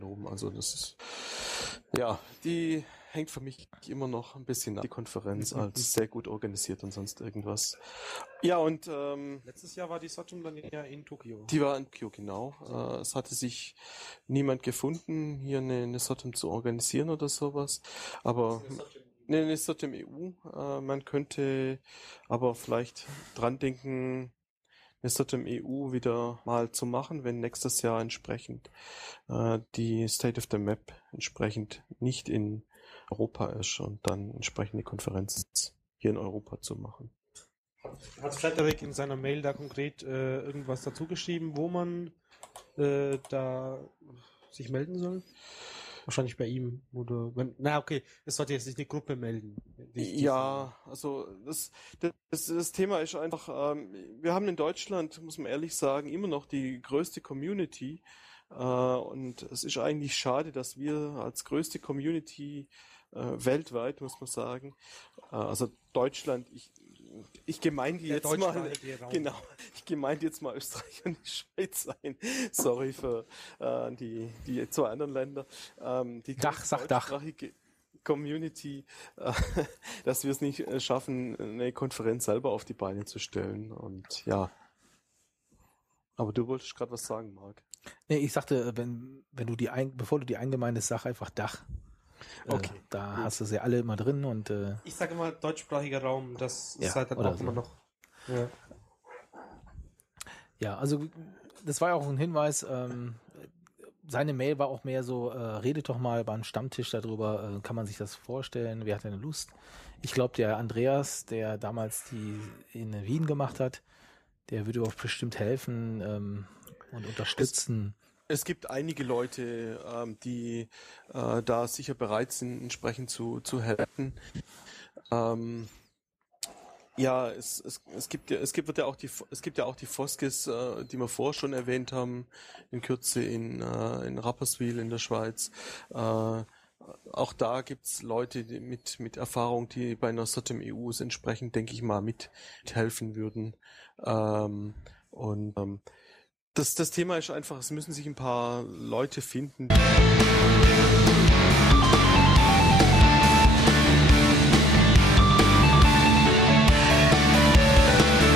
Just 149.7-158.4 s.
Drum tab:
CC |x---------------|----------------|----------------|----------------|
HH |----o---o---o---|o---o---o---o---|o---o---o---o---|o---o---o-------|
SD |----o-------o---|---oo-------o---|---oo-------o---|----o-----------|
BD |o-o-----o-----o-|--o-----o-----o-|--o-----o-------|o-o-----o-------|

CC |x---------------|
HH |--o-o-o-o-o-o-o-|
SD |----o-------o---|
BD |o-------o-o-----|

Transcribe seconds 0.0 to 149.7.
loben. Also das ist ja, die hängt für mich immer noch ein bisschen nach die Konferenz als sehr gut organisiert und sonst irgendwas. Ja, und ähm, letztes Jahr war die Sotum dann ja in Tokio. Die war in Tokio, genau. Äh, es hatte sich niemand gefunden, hier eine, eine Sotum zu organisieren oder sowas. Aber Nee, nicht aus dem EU. Äh, man könnte aber vielleicht dran denken, eine SOTM EU wieder mal zu machen, wenn nächstes Jahr entsprechend äh, die State of the Map entsprechend nicht in Europa ist und dann entsprechende Konferenz hier in Europa zu machen. Hat Frederik in seiner Mail da konkret äh, irgendwas dazu geschrieben, wo man äh, da sich melden soll? Wahrscheinlich bei ihm, oder, wenn, na, okay, es sollte jetzt nicht eine Gruppe melden. Die, ja, also, das, das, das Thema ist einfach, ähm, wir haben in Deutschland, muss man ehrlich sagen, immer noch die größte Community, äh, und es ist eigentlich schade, dass wir als größte Community äh, weltweit, muss man sagen, äh, also Deutschland, ich, ich gemeinde jetzt mal, genau, ich gemeinde jetzt mal Österreich und die Schweiz ein. Sorry für äh, die die zwei anderen Länder. Ähm, die Dach, sag Dach. Community, äh, dass wir es nicht äh, schaffen, eine Konferenz selber auf die Beine zu stellen. Und ja. Aber du wolltest gerade was sagen, Marc. Nee, ich sagte, wenn, wenn du die ein, bevor du die eingemeindest, sag einfach Dach. Äh, okay. Äh, da gut. hast du sie alle immer drin und äh, ich sage immer deutschsprachiger Raum, das ja, ist halt dann auch so. immer noch. Ja. ja, also das war ja auch ein Hinweis. Ähm, seine Mail war auch mehr so, äh, redet doch mal beim Stammtisch darüber, äh, kann man sich das vorstellen, wer hat denn Lust? Ich glaube, der Andreas, der damals die in Wien gemacht hat, der würde auch bestimmt helfen ähm, und unterstützen. Es gibt einige Leute, ähm, die äh, da sicher bereit sind, entsprechend zu, zu helfen. Ähm, ja, es, es, es gibt ja, es gibt ja auch die, es gibt ja auch die Foskis, äh, die wir vorher schon erwähnt haben, in Kürze in, äh, in Rapperswil in der Schweiz. Äh, auch da gibt's Leute die mit, mit Erfahrung, die bei einer SOTM EU entsprechend, denke ich mal, mithelfen würden. Ähm, und ähm, das, das Thema ist einfach, es müssen sich ein paar Leute finden,